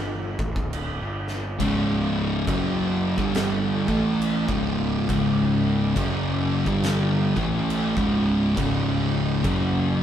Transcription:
Already playing: picked electric bass G1
0.39 picked electric bass A1, kick
0.56 picked electric bass D1, kick
0.73 crash
1.00 picked electric bass G1
1.28 snare
1.59 picked electric bass C#1, distorted electric guitar C#2 G#2 C#3, kick, crash
2.47 picked electric bass F#1, distorted electric guitar F#2 C#3 F#3, kick, crash
3.18 picked electric bass G1, distorted electric guitar G2 D3 G3, kick
3.35 snare, crash
3.88 picked electric bass A1, distorted electric guitar A2 E3 A3, kick
4.22 crash
4.48 picked electric bass C#1, distorted electric guitar C#2 G#2 C#3, kick
5.09 picked electric bass C#1, distorted electric guitar C#2 G#2 C#3, kick, crash
5.96 picked electric bass F#1, distorted electric guitar F#2 C#3 F#3, kick, crash
6.66 picked electric bass G1, distorted electric guitar G2 D3 G3, kick
6.84 snare, crash
7.37 picked electric bass A1, distorted electric guitar A2 E3 A3, kick
7.70 crash
7.97 picked electric bass C#1, distorted electric guitar C#2 G#2 C#3, kick
8.57 picked electric bass C#1, distorted electric guitar C#2 G#2 C#3, kick, crash
9.44 picked electric bass F#1, distorted electric guitar F#2 C#3 F#3, kick, crash

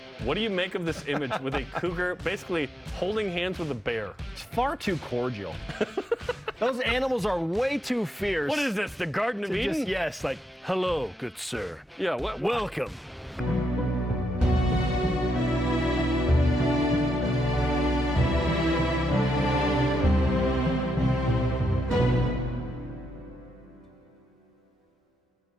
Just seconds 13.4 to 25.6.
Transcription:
Already playing: detuned saw bass B1, synth drone B2 F#3 F#4 D5, cello section B3, french horn section D4 F#4, viola section D4, violin section B4 D5
13.47 double bass section B1, viola section F#3, synth pluck B3, taiko mid
13.78 double bass section B1, viola section F#3, felt piano B4, synth pluck B4, taiko high
14.10 double bass section B1, viola section D3, synth pluck F#4, taiko low
14.41 detuned saw bass B1, double bass section B1, cello section F#3, synth drone F#3 B3 D4 D5, synth pluck B3, french horn section D4 F#4, viola section F#4, violin section F#4 F#5, taiko, impact
14.72 double bass section B1, felt piano B3 B4, synth pluck F#4, taiko mid
15.04 double bass section B1, synth pluck D4, taiko mid
15.34 double bass section B1, cello section E3, synth pluck B3, violin section E4 E5, viola section E4
15.66 double bass section B1, synth pluck F#4
15.97 double bass section B1, synth pluck F#4, taiko rim
16.28 double bass section B1, cello section D3, synth pluck B3, viola section D4, violin section D4 D5, taiko
16.60 double bass section B1, felt piano E4 E5, synth pluck F#4, taiko mid
16.91 double bass section B1, synth pluck D4, taiko mid
17.22 double bass section B1, cello section D3, synth pluck B3, viola section D4, violin section D4 D5
17.53 double bass section B1, synth pluck F#4, felt piano F#5
17.85 double bass section B1, synth pluck F#4
18.16 detuned saw bass C2, double bass section C2, synth pluck C3, cello section E3, synth drone G3 C4 E4 C5, french horn section C4 G4, violin section E4 E5, viola section E4, taiko
18.47 double bass section C2, synth pluck G3, taiko mid
18.79 double bass section C2, synth pluck E3, taiko mid
19.10 double bass section C2, synth pluck C3, cello section D3, violin section D4 D5, viola section D4
19.42 double bass section C2, synth pluck G3
19.73 double bass section C2, synth pluck G3
20.04 double bass section C2, cello section C3, synth pluck C3, viola section C4, violin section C4 C5, taiko
20.35 double bass section C2, synth pluck G3, taiko mid
20.66 double bass section C2, synth pluck E3, taiko mid
20.97 double bass section C2, cello section C3, synth pluck C3, viola section C4, violin section C4 C5, taiko mid
21.28 double bass section C2, synth pluck G3, taiko low-mid
21.60 double bass section C2, synth pluck G3, taiko low
21.90 double bass section B1, detuned saw bass B1, cello section B3, violin section B3 B4, french horn section D4 F#4, viola section B4, impact

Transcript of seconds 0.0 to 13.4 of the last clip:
What do you make of this image with a cougar basically holding hands with a bear? It's far too cordial. Those animals are way too fierce. What is this? The Garden of Eden? just yes, like hello, good sir. Yeah. What, what? Welcome.